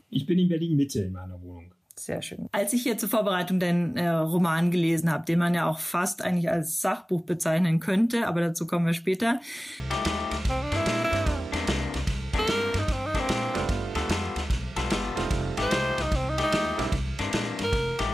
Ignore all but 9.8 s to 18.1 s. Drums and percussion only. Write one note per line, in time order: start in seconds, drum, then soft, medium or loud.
9.91 snare soft
9.91 ride medium
10.05 snare loud
10.05 ride medium
10.31 snare soft
10.31 ride medium
10.45 kick loud
10.45 snare soft
10.45 ride medium
10.72 snare soft
10.72 ride medium
10.86 snare loud
10.86 ride medium
11.13 snare soft
11.13 ride medium
11.26 kick loud
11.26 snare soft
11.26 ride medium
11.53 snare soft
11.53 ride medium
11.67 snare loud
11.67 ride medium
11.94 snare soft
11.94 ride medium
12.07 kick loud
12.07 snare soft
12.07 ride medium
12.33 kick medium
12.33 snare soft
12.33 ride medium
12.47 snare loud
12.47 ride medium
12.74 snare soft
12.74 ride medium
12.88 kick loud
12.88 snare soft
12.88 ride medium
13.14 kick medium
13.14 snare soft
13.14 ride medium
13.29 snare loud
13.29 ride medium
13.55 snare soft
13.55 ride medium
13.69 kick loud
13.69 snare soft
13.69 ride medium
13.95 snare soft
13.95 ride medium
14.09 snare loud
14.09 ride medium
14.36 snare soft
14.36 ride medium
14.50 kick loud
14.50 snare soft
14.50 ride medium
14.76 snare soft
14.76 ride medium
14.90 snare loud
14.90 ride medium
15.17 snare soft
15.17 ride medium
15.31 kick loud
15.31 snare soft
15.31 ride medium
15.57 snare soft
15.57 ride medium
15.71 snare loud
15.71 ride medium
15.98 snare soft
15.98 ride medium
16.12 kick loud
16.12 snare soft
16.12 ride medium
16.38 snare soft
16.38 ride medium
16.52 snare loud
16.52 ride medium
16.79 snare soft
16.79 ride medium
16.92 kick loud
16.92 snare soft
16.92 ride medium
17.19 snare soft
17.19 ride medium
17.33 snare loud
17.33 ride medium
17.59 snare soft
17.59 ride medium
17.73 kick loud
17.73 snare soft
17.73 ride medium
17.99 snare soft
17.99 ride medium